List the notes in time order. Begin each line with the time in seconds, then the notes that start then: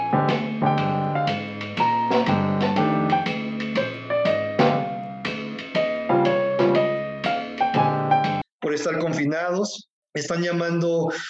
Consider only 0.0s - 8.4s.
Already playing: A#1 G#5
0.13 D3 G#3 C4 G4
0.28 D2, kick, snare, hi-hat pedal, ride
0.62 D3 G#3 C4 G4, kick
0.66 G5
0.77 G2, kick, ride
1.11 muted upright bass stroke
1.15 F5
1.27 G#2, kick, hi-hat pedal, ride
1.61 ride
1.77 A#2 A#5, kick, ride
2.10 snare
2.26 G2 D3 G#3 C4 G4, kick, hi-hat pedal, ride
2.60 A5, snare, ride
2.76 F2 D#3 A3 D4 G4, kick, ride
3.10 G5, ride
3.26 D2, kick, hi-hat pedal, ride
3.60 ride
3.75 A#1 C5, kick, ride
4.10 D5
4.25 G#1 D#5, kick, hi-hat pedal, ride
4.59 D3 G#3 C4 G4 F5, snare, ride
4.74 C2
5.24 D2, kick, hi-hat pedal, ride
5.58 muted upright bass stroke, ride
5.74 D#2 D#5, kick, ride
6.09 C#3 G3 C4 F4 F5
6.24 C2 C#5, kick, hi-hat pedal, ride
6.59 C#3 G3 C4 F4, snare, ride
6.74 C#2 D#5, kick, ride
7.24 D#2 F5, kick, hi-hat pedal, ride
7.58 G5, ride
7.73 A#2 D3 G#3 C4 G4, kick, ride
7.77 G#5
8.11 G5
8.24 G2, kick, hi-hat pedal, ride